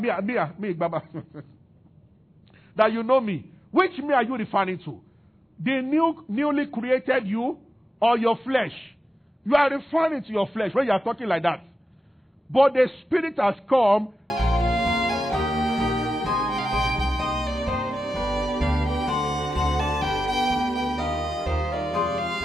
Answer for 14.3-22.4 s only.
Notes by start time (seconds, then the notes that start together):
Already playing: F4
14.37 A#1 A#3 F4 A#4 C#5 F5 G5
14.41 C#3
14.61 F5
14.85 F2 F4 A#4 C#5 F5
15.09 A#4 C#5 F5 G#5
15.32 D#2 D#3 G4 A#4 D#5 G5
15.78 A#1 G4 A#4 D#5 G5
16.24 G#1 C3 G#3 D#4 G#4 C5 D#5 G#5
16.50 G5
16.58 F5
16.65 G5
16.71 A#1 G#4 C5 D#5 G#5
16.98 C2 G5
17.19 C2 C3 A#3 D#4 C5 D#5 G5 A#5
17.47 D5
17.66 G2 C5 D#5 G5 A#5
17.93 D5
18.14 G1 D3 B3 D4 G4 B4 D5 G5
18.60 D2 D4 B4 D5 F5 G5
18.86 B4 D5 G5
19.07 D2 C4 F#4 A4 C5 D5 F#5
19.55 D2 A4 C5 D5 F#5
19.79 C5 D5 F#5 A5
20.01 G1 B3 D4 G4 B4 G5
20.27 G5
20.50 D2 D4 G4 B4 G5
20.75 G4 B4 G5
20.97 D#2 D#3 G3 F4 G4 A#4 D#5 F5
21.46 D#2 G4 A#4 C5 D#5 F5
21.72 A#4 D5 D#5 F5
21.93 F2 C3 G#3 F4 G#4 C5 F5
22.18 F5
22.40 F#2 F4